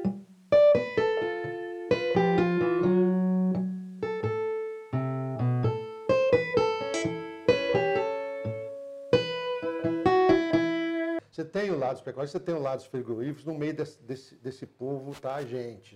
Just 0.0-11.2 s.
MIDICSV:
0, 0, Header, 1, 2, 480
1, 0, Start_track
1, 0, Tempo, 699301
1, 34, Time_signature, 4, 2, 24, 8
1, 7679, End_track
2, 0, Start_track
2, 0, Title_t, "Steel-string acoustic guitar"
2, 0, Program_c, 0, 25
2, 31, Note_on_c, 0, 55, 77
2, 360, Note_on_c, 0, 74, 99
2, 479, Note_off_c, 0, 55, 0
2, 510, Note_off_c, 0, 74, 0
2, 513, Note_on_c, 0, 59, 65
2, 513, Note_on_c, 0, 71, 112
2, 669, Note_on_c, 0, 69, 93
2, 671, Note_off_c, 0, 71, 0
2, 834, Note_on_c, 0, 65, 47
2, 959, Note_off_c, 0, 59, 0
2, 988, Note_on_c, 0, 50, 67
2, 1308, Note_off_c, 0, 69, 0
2, 1311, Note_on_c, 0, 71, 111
2, 1312, Note_off_c, 0, 65, 0
2, 1319, Note_on_c, 0, 65, 49
2, 1436, Note_off_c, 0, 50, 0
2, 1469, Note_off_c, 0, 71, 0
2, 1473, Note_on_c, 0, 53, 67
2, 1485, Note_on_c, 0, 67, 90
2, 1625, Note_off_c, 0, 65, 0
2, 1633, Note_on_c, 0, 65, 104
2, 1636, Note_off_c, 0, 67, 0
2, 1787, Note_off_c, 0, 53, 0
2, 1789, Note_on_c, 0, 52, 73
2, 1944, Note_on_c, 0, 50, 75
2, 1945, Note_off_c, 0, 52, 0
2, 1947, Note_on_c, 0, 54, 54
2, 2109, Note_off_c, 0, 65, 0
2, 2393, Note_off_c, 0, 50, 0
2, 2426, Note_off_c, 0, 54, 0
2, 2435, Note_on_c, 0, 54, 71
2, 2764, Note_on_c, 0, 69, 51
2, 2879, Note_off_c, 0, 54, 0
2, 2903, Note_on_c, 0, 45, 67
2, 2905, Note_off_c, 0, 69, 0
2, 2908, Note_on_c, 0, 69, 53
2, 3353, Note_off_c, 0, 45, 0
2, 3382, Note_on_c, 0, 48, 68
2, 3698, Note_off_c, 0, 48, 0
2, 3701, Note_on_c, 0, 47, 74
2, 3862, Note_off_c, 0, 47, 0
2, 3865, Note_on_c, 0, 45, 82
2, 3871, Note_off_c, 0, 69, 0
2, 3874, Note_on_c, 0, 69, 57
2, 4180, Note_off_c, 0, 69, 0
2, 4183, Note_on_c, 0, 72, 104
2, 4315, Note_off_c, 0, 45, 0
2, 4339, Note_off_c, 0, 72, 0
2, 4342, Note_on_c, 0, 71, 112
2, 4349, Note_on_c, 0, 52, 61
2, 4504, Note_off_c, 0, 71, 0
2, 4509, Note_on_c, 0, 69, 111
2, 4673, Note_on_c, 0, 61, 49
2, 4762, Note_off_c, 0, 61, 0
2, 4762, Note_on_c, 0, 64, 38
2, 4797, Note_off_c, 0, 52, 0
2, 4831, Note_off_c, 0, 64, 0
2, 4837, Note_on_c, 0, 52, 69
2, 4841, Note_on_c, 0, 64, 50
2, 5135, Note_off_c, 0, 69, 0
2, 5138, Note_on_c, 0, 71, 117
2, 5162, Note_on_c, 0, 61, 49
2, 5282, Note_off_c, 0, 52, 0
2, 5303, Note_off_c, 0, 71, 0
2, 5312, Note_on_c, 0, 52, 67
2, 5315, Note_off_c, 0, 64, 0
2, 5318, Note_on_c, 0, 67, 103
2, 5460, Note_on_c, 0, 69, 89
2, 5473, Note_off_c, 0, 67, 0
2, 5760, Note_off_c, 0, 52, 0
2, 5798, Note_on_c, 0, 45, 73
2, 5945, Note_off_c, 0, 69, 0
2, 6243, Note_off_c, 0, 45, 0
2, 6267, Note_on_c, 0, 71, 115
2, 6272, Note_on_c, 0, 52, 68
2, 6288, Note_off_c, 0, 61, 0
2, 6607, Note_on_c, 0, 64, 52
2, 6721, Note_off_c, 0, 52, 0
2, 6753, Note_on_c, 0, 52, 69
2, 6756, Note_off_c, 0, 64, 0
2, 6759, Note_on_c, 0, 64, 51
2, 6900, Note_off_c, 0, 71, 0
2, 6903, Note_on_c, 0, 66, 102
2, 7056, Note_off_c, 0, 64, 0
2, 7064, Note_on_c, 0, 64, 111
2, 7068, Note_off_c, 0, 66, 0
2, 7202, Note_off_c, 0, 52, 0
2, 7221, Note_off_c, 0, 64, 0
2, 7230, Note_on_c, 0, 64, 121
2, 7234, Note_on_c, 0, 52, 66
2, 7679, Note_off_c, 0, 52, 0
2, 7679, Note_off_c, 0, 64, 0
2, 7679, End_track
0, 0, End_of_file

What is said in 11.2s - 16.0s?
Você tem o lado dos pecuaristas, você tem o lado dos frigoríficos, no meio desse, desse, desse povo está a gente.